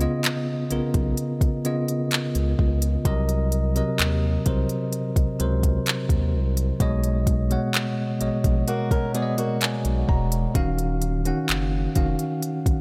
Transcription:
Already playing: tine electric piano D#5
0.00 tine electric piano C#3 B3 F4 D#5, closed hi-hat
0.24 clap, closed hi-hat
0.70 sub bass B1, tine electric piano C#3 B3 F4 A#4, closed hi-hat
0.94 sub bass B1, kick, closed hi-hat
1.17 closed hi-hat
1.41 kick, closed hi-hat
1.65 tine electric piano C#3 B3 F4 D#5, closed hi-hat
1.88 closed hi-hat
2.11 clap, closed hi-hat
2.35 sub bass C#2, closed hi-hat
2.59 sub bass C#2, kick
2.82 closed hi-hat
3.05 sub bass C2, tine electric piano C3 F#3 A#4 D#5, kick, closed hi-hat
3.29 closed hi-hat
3.52 closed hi-hat
3.75 tine electric piano C3 F#3 A#4 D#5, closed hi-hat
3.99 sub bass D#2, clap, closed hi-hat
4.45 sub bass C2, tine electric piano C3 F#3 A#4 C5, kick, closed hi-hat
4.69 closed hi-hat
4.93 closed hi-hat
5.16 sub bass C#2, kick, closed hi-hat
5.39 sub bass C#2, tine electric piano C3 F#3 A#4 C5, closed hi-hat
5.63 kick, closed hi-hat
5.86 clap, closed hi-hat
6.09 sub bass D#2, kick, closed hi-hat
6.34 sub bass C2
6.57 closed hi-hat
6.80 sub bass B1, tine electric piano B2 G#3 C#5 D#5, kick, closed hi-hat
7.04 closed hi-hat
7.27 kick, closed hi-hat
7.50 tine electric piano B2 G#3 C#5 F#5, closed hi-hat
7.74 clap, closed hi-hat
8.21 sub bass A#1, tine electric piano B2 G#3 C#5 D#5, closed hi-hat
8.44 sub bass A#1, kick, closed hi-hat
8.67 steel-string acoustic guitar A#3 F#4, tine electric piano F#5, closed hi-hat
8.91 steel-string acoustic guitar C#4 A#4, kick, closed hi-hat
9.14 tine electric piano B2 G#3 C#5 D5, steel-string acoustic guitar B3 G#4, closed hi-hat
9.22 tine electric piano D#5
9.38 steel-string acoustic guitar A#3 F#4, closed hi-hat
9.61 tine electric piano G#5, clap, closed hi-hat
9.85 sub bass B1, closed hi-hat
10.09 sub bass E1, tine electric piano A#5, kick
10.32 closed hi-hat
10.55 sub bass D#1, tine electric piano D#3 C#4 F#4 F5, kick, closed hi-hat
10.78 closed hi-hat
11.02 closed hi-hat
11.25 tine electric piano D#3 C#4 F#4 F#5, closed hi-hat
11.49 sub bass F#1, clap, closed hi-hat
11.95 sub bass F1, tine electric piano D#3 C#4 F#4 F5, kick, closed hi-hat
12.19 closed hi-hat
12.42 closed hi-hat
12.66 sub bass G#1, kick, closed hi-hat

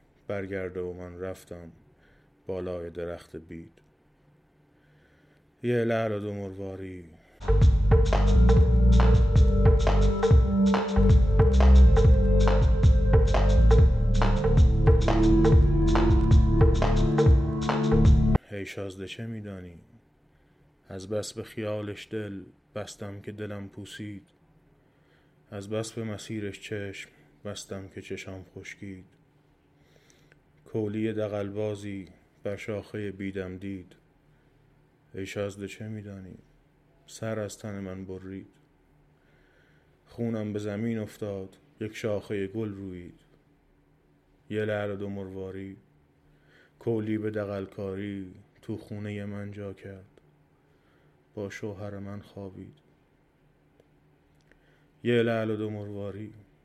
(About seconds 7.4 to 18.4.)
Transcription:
Already playing: ambient pad G3 A4 A#4
7.48 sub bass G1, low woodblock
7.62 kick, shaker
7.91 kick, low woodblock
8.05 shaker
8.13 clap
8.27 shaker
8.35 sub bass A#1
8.49 low woodblock, shaker
8.57 kick
8.92 shaker
9.00 clap
9.14 kick, shaker
9.23 sub bass G1
9.36 kick, shaker
9.65 kick, low woodblock
9.80 shaker
9.88 clap
10.01 shaker
10.23 low woodblock, shaker
10.31 kick
10.58 ambient pad C5
10.66 shaker
10.75 clap
10.88 shaker
10.96 sub bass G1, low woodblock
11.09 kick, shaker
11.39 sub bass C2, kick, low woodblock
11.53 shaker
11.61 clap
11.75 shaker
11.83 sub bass G1
11.97 low woodblock, shaker
12.05 kick
12.40 shaker
12.48 clap
12.62 kick, shaker
12.70 sub bass G1
12.83 kick, shaker
13.13 kick, low woodblock
13.27 shaker
13.35 clap
13.49 shaker
13.57 sub bass A1
13.71 low woodblock, shaker
13.78 sub bass D1, ambient pad D3, kick
13.99 ambient pad A3
14.11 ambient pad E4, shaker
14.22 clap
14.36 shaker
14.44 sub bass D1, ambient pad F4, low woodblock
14.57 kick, shaker
14.87 kick, low woodblock
15.01 shaker
15.09 clap
15.23 shaker
15.31 sub bass F1
15.45 low woodblock, shaker
15.52 kick
15.88 shaker
15.96 clap
16.09 kick, shaker
16.18 sub bass D1
16.31 kick, shaker
16.61 kick, low woodblock
16.75 shaker
16.83 clap
16.96 shaker
17.18 low woodblock, shaker
17.26 kick
17.62 shaker
17.70 clap
17.83 shaker
17.89 sub bass D1, ambient pad D4, low woodblock
18.05 kick, shaker
18.31 ambient pad G4

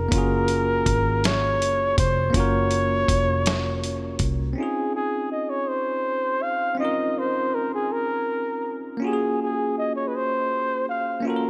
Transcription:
Already playing: tine electric piano G#4, flugelhorn A#4
0.09 fingered electric bass F#1, tine electric piano A#3 C#4, kick, closed hi-hat
0.14 tine electric piano F4 F#4
0.18 tine electric piano G#4
0.48 closed hi-hat
0.86 fingered electric bass G#1, kick, closed hi-hat
1.24 flugelhorn C#5, snare, closed hi-hat
1.60 fingered electric bass F#1, closed hi-hat
1.98 fingered electric bass F1, flugelhorn C5, kick, closed hi-hat
2.30 tine electric piano A#3 C#4, kick
2.34 fingered electric bass F#1, tine electric piano F4 F#4, flugelhorn C#5, closed hi-hat
2.40 tine electric piano A#4
2.71 closed hi-hat
3.08 fingered electric bass F1, kick, closed hi-hat
3.46 snare, closed hi-hat
3.84 closed hi-hat
4.19 fingered electric bass C2, kick, closed hi-hat
4.53 tine electric piano C4 C#4
4.58 tine electric piano D#4 F4, flugelhorn G#4
4.63 tine electric piano G#4
4.95 flugelhorn G#4
5.32 flugelhorn D#5
5.50 flugelhorn C#5
5.68 flugelhorn C5
6.43 flugelhorn F5
6.75 tine electric piano C4 C#4
6.79 tine electric piano D#4 F4, flugelhorn D#5
6.85 tine electric piano A#4
7.18 flugelhorn C5
7.55 flugelhorn A#4
7.74 flugelhorn G#4
7.92 flugelhorn A#4
8.97 tine electric piano A#3 C#4
9.02 tine electric piano F4 F#4, flugelhorn G#4
9.07 tine electric piano G4
9.13 tine electric piano G#4
9.41 flugelhorn G#4
9.78 flugelhorn D#5
9.96 flugelhorn C#5
10.08 flugelhorn B4
10.16 flugelhorn C5
10.89 flugelhorn F5
11.20 tine electric piano A#3 C#4
11.25 tine electric piano F4 F#4, flugelhorn A#4
11.30 tine electric piano A4
11.36 tine electric piano A#4

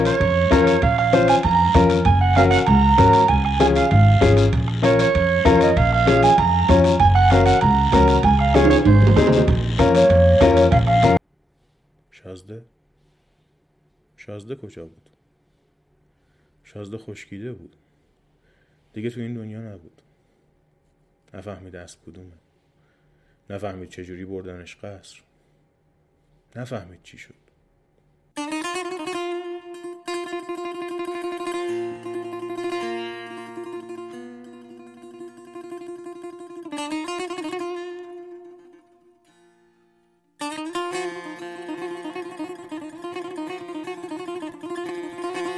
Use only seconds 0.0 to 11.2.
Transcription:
Already playing: upright piano C#4 F4 A#4
0.05 clarinet C#5, high timbale, short guiro
0.20 upright bass F2, high conga, high timbale, long guiro
0.51 upright bass F2, upright piano C#4 F4 A#4, bombo low, bombo rim, high conga, high timbale, short guiro
0.67 high timbale, short guiro
0.82 upright bass A#1, clarinet F5, bombo low, high conga, high timbale, long guiro
0.98 clarinet F5, bombo rim
1.13 upright piano C#4 F4 C5, bombo rim, high conga, high timbale, short guiro
1.28 clarinet G#5, high timbale, short guiro
1.43 upright bass F2, clarinet A#5, high conga, high timbale, long guiro
1.74 upright bass F2, upright piano C#4 F4 A#4, bombo low, bombo rim, high conga, high timbale, short guiro
1.90 high timbale, short guiro
2.05 upright bass F#1, clarinet G#5, bombo low, high conga, high timbale, long guiro
2.21 clarinet F#5
2.35 upright piano C#4 F#4 A#4, clarinet F5, bombo rim, high conga, high timbale, short guiro
2.51 clarinet F#5, high timbale, short guiro
2.67 upright bass C#2, clarinet A#5, high conga, high timbale, long guiro
2.98 upright bass G#2, upright piano C#4 F#4 A#4, bombo low, bombo rim, high conga, high timbale, short guiro
3.13 high timbale, short guiro
3.28 upright bass C#2, clarinet G#5, bombo low, high conga, high timbale, long guiro
3.45 clarinet G#5, bombo rim
3.60 upright piano C#4 F4 G#4, clarinet G#5, bombo rim, high conga, high timbale, short guiro
3.75 clarinet F5, high timbale, short guiro
3.91 upright bass G#1, clarinet F5, high conga, high timbale, long guiro
4.21 upright bass G#1, upright piano C#4 F4 G#4, bombo low, bombo rim, high conga, high timbale, short guiro
4.37 high timbale, short guiro
4.53 upright bass A#1, bombo low, high conga, high timbale, long guiro
4.68 bombo rim
4.82 upright piano C#4 F4 A#4, clarinet C#5, bombo rim, high conga, high timbale, short guiro
4.99 clarinet C#5, high timbale, short guiro
5.15 upright bass F2, high conga, high timbale, long guiro
5.45 upright bass F2, upright piano C#4 F4 A#4, bombo low, bombo rim, high conga, high timbale, short guiro
5.61 clarinet D#5, high timbale, short guiro
5.76 upright bass A#1, clarinet F5, bombo low, high conga, high timbale, long guiro
5.92 clarinet F5, bombo rim
6.06 upright piano C#4 F4 G#4, bombo rim, high conga, high timbale, short guiro
6.23 clarinet G#5, high timbale, short guiro
6.38 upright bass F2, clarinet A#5, high conga, high timbale, long guiro
6.69 upright bass F2, upright piano C#4 F4 C#5, bombo low, bombo rim, high conga, high timbale, low timbale, short guiro
6.84 high timbale, short guiro
7.00 upright bass F#1, clarinet G#5, bombo low, high conga, high timbale, long guiro
7.15 clarinet F#5, bombo rim
7.30 upright piano C#4 F#4 A#4, clarinet F5, bombo rim, high conga, high timbale, short guiro
7.46 clarinet F#5, high timbale, short guiro
7.61 upright bass C#2, clarinet A#5, high conga, high timbale, long guiro
7.92 upright bass C#2, upright piano C#4 F#4 A#4, bombo low, bombo rim, high conga, high timbale, low timbale, short guiro
8.08 high timbale, short guiro
8.23 upright bass C#2, clarinet G#5, bombo low, high conga, high timbale, long guiro
8.39 clarinet F5, bombo rim
8.54 upright piano C#4 F4 G#4, clarinet C#5, bombo rim, high conga, high timbale, short guiro
8.65 high timbale
8.70 clarinet C#5, short guiro
8.75 high timbale
8.85 upright bass G#1, clarinet C5, high conga, high timbale, long guiro
9.02 high conga
9.07 low timbale
9.16 upright bass D#2, upright piano C4 D#4 G#4, bombo low, bombo rim, low timbale, short guiro
9.22 low conga
9.27 low timbale
9.32 low conga, short guiro
9.37 low timbale
9.47 upright bass A#1, bombo low, high conga, high timbale, long guiro
9.78 upright bass F2, clarinet A#3, upright piano C#4 F4 A#4, flute C#5, bombo rim, high conga, high timbale, short guiro
9.93 clarinet A#3, flute C#5, high timbale, short guiro
10.10 upright bass F2, high conga, high timbale, long guiro
10.41 upright bass F2, upright piano C#4 F4 A#4, bombo low, bombo rim, high conga, high timbale, low timbale, short guiro
10.57 high timbale, short guiro
10.71 upright bass A#1, clarinet C#4, flute F5, bombo low, high conga, high timbale, long guiro
10.87 clarinet C#4, flute F5, bombo rim
11.03 upright bass F2, upright piano C#4 F4 A#4, bombo rim, high conga, high timbale, short guiro

